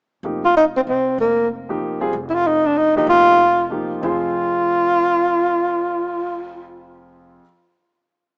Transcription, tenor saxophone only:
0.45 0.55 F4 medium
0.57 0.65 D#4 medium
0.76 0.81 C4 medium
0.88 1.17 C4 medium
1.20 1.49 A#3 medium
2.29 2.36 E4 medium
2.35 2.48 F4 medium
2.47 2.68 D#4 medium
2.66 2.79 D4 medium
2.77 2.96 D#4 medium
2.97 3.08 D#4 medium
3.09 3.67 F4 medium
4.03 6.69 F4 medium

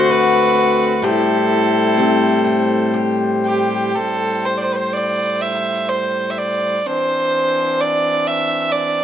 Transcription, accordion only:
0.00 1.01 D3 medium
0.00 0.99 C4 medium
0.00 1.01 F#4 medium
1.02 3.92 A2 medium
1.02 3.92 G3 medium
1.02 3.93 C5 medium
3.95 6.82 A2 medium
3.95 6.82 G3 medium
3.95 6.82 C5 medium
6.86 9.03 E3 medium
6.86 9.03 C4 medium
6.86 9.03 D4 medium

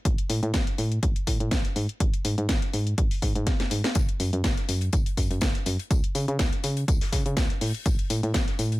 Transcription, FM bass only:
0.05 0.16 A1 loud
0.30 0.41 A2 medium
0.43 0.52 A2 loud
0.54 0.65 A1 medium
0.78 0.99 A2 medium
1.03 1.14 A1 medium
1.27 1.38 A2 medium
1.40 1.50 A2 medium
1.52 1.63 A1 medium
1.76 1.87 G#2 medium
2.00 2.11 G#1 loud
2.25 2.36 G#2 medium
2.38 2.47 G#2 loud
2.49 2.60 G#1 medium
2.74 2.94 G#2 medium
2.98 3.09 G#1 medium
3.22 3.33 G#2 loud
3.35 3.48 G#2 loud
3.47 3.58 G#1 medium
3.71 3.82 G#2 medium
3.95 4.06 F#1 loud
4.20 4.31 F#2 medium
4.33 4.42 F#2 loud
4.44 4.55 F#1 medium
4.69 4.89 F#2 medium
4.93 5.04 F#1 loud
5.17 5.28 F#2 medium
5.31 5.40 F#2 medium
5.42 5.53 F#1 medium
5.66 5.77 F#2 medium
5.91 6.02 C#2 loud
6.15 6.26 C#3 medium
6.28 6.37 C#3 loud
6.39 6.50 C#2 medium
6.64 6.84 C#3 medium
6.88 6.99 C#2 medium
7.12 7.23 C#3 medium
7.26 7.35 C#3 medium
7.37 7.48 C#2 medium
7.61 7.72 A2 medium
7.86 7.97 A1 loud
8.10 8.21 A2 medium
8.23 8.33 A2 loud
8.34 8.45 A1 medium
8.59 8.80 A2 medium

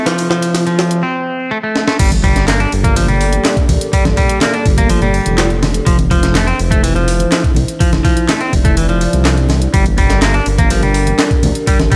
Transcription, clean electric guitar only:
0.06 0.29 F3 medium
0.30 0.65 F3 loud
0.67 1.02 F3 medium
1.03 1.50 C4 medium
1.51 1.57 A3 loud
1.63 1.86 A3 medium
1.88 1.98 A3 medium
1.99 2.10 G3 medium
2.24 2.47 G3 loud
2.48 2.59 A#3 medium
2.60 2.72 D4 loud
2.84 2.94 A#3 loud
2.96 3.06 F3 medium
3.08 3.56 G3 medium
3.93 4.03 G3 medium
4.17 4.40 G3 loud
4.42 4.53 A#3 medium
4.54 4.65 D4 loud
4.78 4.88 A#3 loud
4.90 5.00 F3 medium
5.02 5.49 G3 medium
5.86 5.97 F3 medium
6.11 6.34 F3 loud
6.35 6.47 A3 medium
6.47 6.59 C4 loud
6.71 6.81 A3 loud
6.83 6.93 E3 medium
6.95 7.43 F3 medium
7.80 7.90 F3 medium
8.05 8.28 F3 loud
8.29 8.40 A3 medium
8.41 8.52 C4 loud
8.65 8.75 A3 loud
8.77 8.87 E3 medium
8.89 9.36 F3 medium
9.74 9.84 G3 medium
9.98 10.21 G3 loud
10.22 10.34 A#3 medium
10.34 10.46 D4 loud
10.59 10.69 A#3 loud
10.71 10.81 F3 medium
10.83 11.30 G3 medium
11.68 11.77 G3 medium
11.92 11.96 G3 loud

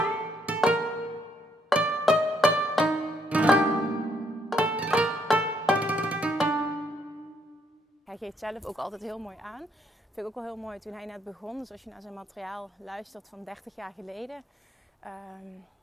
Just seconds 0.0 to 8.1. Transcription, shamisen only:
0.00 0.62 A4 medium
0.63 1.69 A#4 loud
1.72 2.06 D5 loud
2.08 2.42 D#5 loud
2.44 2.77 D5 loud
2.78 3.46 D#4 loud
3.49 4.47 G4 loud
4.52 4.58 A#4 medium
4.58 4.92 A4 loud
4.93 5.28 A#4 medium
5.30 5.65 A4 loud
5.69 6.38 G4 medium
6.40 8.06 D4 medium

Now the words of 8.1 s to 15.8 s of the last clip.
Hij geeft zelf ook altijd heel mooi aan. Dat vind ik ook wel heel mooi toen hij net begon. Dus als je naar zijn materiaal luistert van 30 jaar geleden, um,